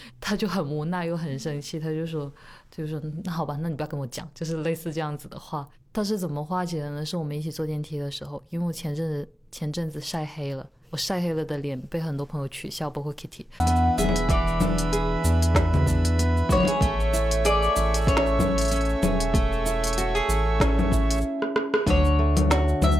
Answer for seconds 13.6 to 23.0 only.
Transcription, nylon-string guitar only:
13.60 14.30 E3 medium
13.60 14.60 D4 medium
13.67 15.54 B3 medium
13.99 14.92 G#4 medium
14.30 16.81 E3 medium
14.61 15.23 D4 medium
14.92 16.49 G#4 medium
15.24 15.86 D4 medium
15.55 16.18 B3 medium
15.87 16.89 D4 medium
16.19 16.89 B3 medium
16.50 16.68 F#4 medium
16.68 16.89 G#4 medium
16.82 19.34 A3 medium
17.13 17.76 E4 medium
17.45 19.02 G#4 medium
17.76 18.39 E4 medium
18.08 18.71 C#4 medium
18.40 19.65 E4 medium
18.71 20.60 C#4 medium
19.03 19.97 G#4 medium
19.34 21.74 A3 medium
19.66 20.28 E4 medium
19.98 20.15 F#4 medium
20.15 21.24 G#4 medium
20.29 20.91 E4 medium
20.61 21.74 C#4 medium
20.92 21.73 E4 medium
21.87 22.99 D3 medium
22.19 22.99 A3 medium
22.50 22.99 F#4 medium

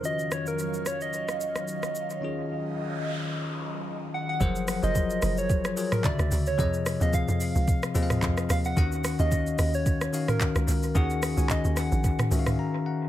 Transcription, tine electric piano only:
0.03 2.18 D#3 medium
0.03 2.18 C#4 medium
0.03 2.19 F4 medium
0.03 2.19 F#4 medium
2.21 4.36 D#3 medium
2.21 4.36 C#4 medium
2.21 4.37 F4 medium
2.21 4.38 G#4 medium
4.40 4.74 F3 medium
4.40 4.74 F#3 loud
4.40 4.74 G#4 medium
4.40 4.74 A#4 medium
4.40 4.74 C5 loud
4.82 5.58 F#3 medium
4.82 5.58 F4 medium
4.82 5.59 G#4 medium
4.82 5.59 A#4 medium
4.82 5.59 C5 medium
5.76 6.04 F#3 medium
5.76 6.04 F4 medium
5.76 6.04 G#4 medium
5.76 6.05 A#4 medium
5.76 6.05 C#5 medium
6.04 6.49 C#3 medium
6.04 6.49 D3 medium
6.04 6.49 F#4 medium
6.04 6.49 E5 medium
6.58 6.92 C3 medium
6.58 6.92 F3 medium
6.58 6.92 G#4 medium
6.58 6.93 D#5 loud
7.00 7.76 F3 medium
7.00 7.77 C4 medium
7.00 7.77 G#4 medium
7.00 7.77 F5 medium
7.94 8.61 F3 medium
7.94 8.62 C4 medium
7.94 8.62 G#4 medium
7.94 8.03 D#5 medium
8.03 8.65 F5 loud
8.76 9.10 D#3 loud
8.76 9.10 C#4 medium
8.76 9.10 F#4 medium
8.76 9.11 F#5 loud
9.19 9.95 D#3 medium
9.19 9.95 C#4 medium
9.19 9.95 F#4 medium
9.19 9.96 F5 medium
10.13 10.79 D#3 medium
10.13 10.80 C#4 medium
10.13 10.80 F#4 medium
10.13 10.80 F5 medium
10.94 11.28 D#3 medium
10.94 11.28 C#4 medium
10.94 11.29 F#4 medium
10.94 11.29 G#4 loud
11.37 12.13 D#3 medium
11.37 12.13 C#4 medium
11.37 12.13 F#4 medium
11.37 12.14 G#5 medium
12.31 12.98 D#3 medium
12.31 12.98 C#4 medium
12.31 12.98 F#4 medium
12.31 12.39 E5 medium
12.39 13.02 F5 medium
12.59 12.84 A#5 medium
12.86 13.09 F#5 medium

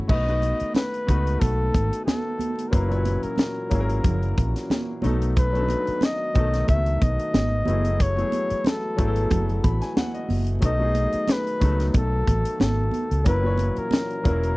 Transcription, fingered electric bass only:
0.09 0.52 B1 medium
0.61 muted fingered electric bass stroke soft
1.09 1.36 C#2 medium
1.42 1.69 B1 loud
1.75 1.89 G#1 medium
2.73 3.16 F#1 loud
3.24 muted fingered electric bass stroke soft
3.72 3.99 G#1 medium
4.04 4.32 F#1 loud
4.38 4.53 A#1 medium
5.04 5.74 B1 medium
5.88 muted fingered electric bass stroke soft
6.36 6.63 B1 medium
6.69 6.96 C#2 medium
7.02 7.16 B1 medium
7.34 7.62 G#1 medium
7.67 8.22 F#1 medium
8.51 muted fingered electric bass stroke soft
8.99 9.26 G#1 medium
9.31 9.59 F#1 medium
9.64 9.79 A1 medium
10.30 10.58 F#1 medium
10.63 11.05 B1 loud
11.14 muted fingered electric bass stroke soft
11.62 11.89 C#2 medium
11.95 12.22 B1 loud
12.28 12.43 A1 loud
12.61 12.88 G#1 medium
13.11 13.24 C#2 medium
13.26 13.69 F#1 loud
13.78 muted fingered electric bass stroke soft
14.25 14.53 E1 medium

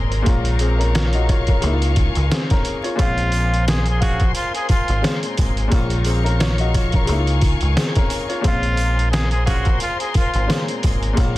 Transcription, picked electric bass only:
0.00 0.22 G#1 medium
0.27 1.59 A#1 loud
1.63 2.09 C#2 loud
2.17 2.29 C#2 medium
2.99 4.32 A#1 loud
4.89 5.02 G#1 medium
5.39 5.68 G#1 medium
5.72 7.04 A#1 loud
7.09 7.54 C#2 loud
7.62 7.75 C#2 medium
8.45 9.77 A#1 loud
10.35 10.47 G#1 medium
10.84 11.13 G#1 medium
11.18 11.37 A#1 loud

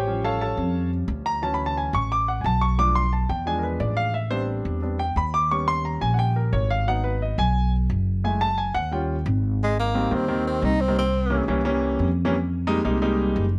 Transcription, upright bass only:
0.00 0.52 A1 medium
0.57 1.05 F2 medium
1.08 1.87 D2 medium
1.93 2.41 A1 medium
2.44 3.24 B1 medium
3.29 3.77 E2 medium
3.80 4.60 A1 loud
4.65 5.13 E2 medium
5.16 5.96 D#2 medium
6.01 6.49 A#1 medium
6.53 7.32 G#1 medium
7.38 7.86 B1 loud
7.90 8.69 F#1 loud
8.75 9.22 D#2 loud
9.26 10.05 G#1 loud
10.11 10.59 D#2 medium
10.62 11.42 C2 medium
11.48 11.96 C2 medium
11.99 12.79 F2 medium
12.85 13.33 C2 medium
13.36 13.59 F#1 loud

